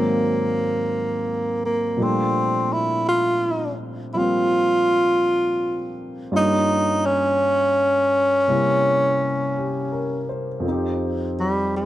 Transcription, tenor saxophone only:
0.00 1.64 A#3 medium
1.65 2.04 A#3 medium
2.03 2.74 C4 medium
2.73 3.08 E4 medium
3.09 3.75 F4 medium
4.14 4.19 E4 medium
4.18 5.97 F4 medium
6.37 7.07 D#4 medium
7.05 10.28 C#4 medium
11.40 11.72 G3 medium
11.77 11.85 G#3 medium

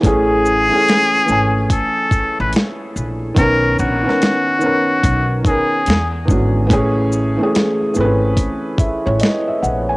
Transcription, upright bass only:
0.04 0.68 A1 loud
1.29 1.67 G#1 medium
2.40 2.53 A1 loud
2.96 3.34 A#1 medium
3.37 3.75 B1 loud
3.79 4.04 A#1 loud
5.04 5.42 B1 loud
5.88 6.30 E2 loud
6.29 6.67 G#1 medium
6.71 7.35 A1 loud
7.96 8.34 G#1 medium
9.07 9.20 A1 loud
9.63 9.97 A#1 medium

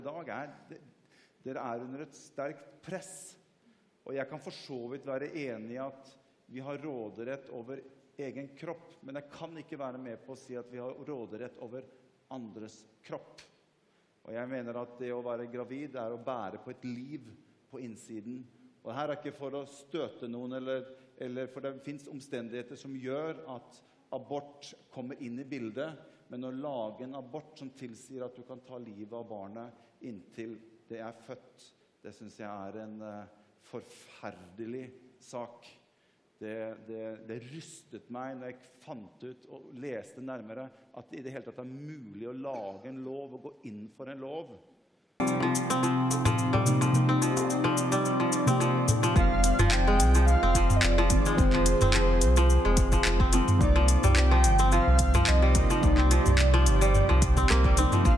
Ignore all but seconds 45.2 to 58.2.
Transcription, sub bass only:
49.16 49.52 F1 loud
49.58 50.01 F1 medium
49.99 50.35 C2 loud
50.42 50.77 F1 loud
50.83 51.19 F1 medium
51.38 51.74 F1 medium
51.81 52.23 F1 medium
52.22 52.58 C2 loud
52.64 52.99 F1 loud
53.05 53.41 F1 medium
53.61 53.97 C2 medium
54.04 54.45 C2 medium
54.44 54.80 G1 loud
54.87 55.22 C2 loud
55.28 55.63 C2 medium
55.83 56.19 C2 medium
56.26 56.68 C2 medium
56.66 57.02 G1 loud
57.09 57.44 C2 loud
57.50 57.86 C2 medium
58.05 58.18 A#1 loud

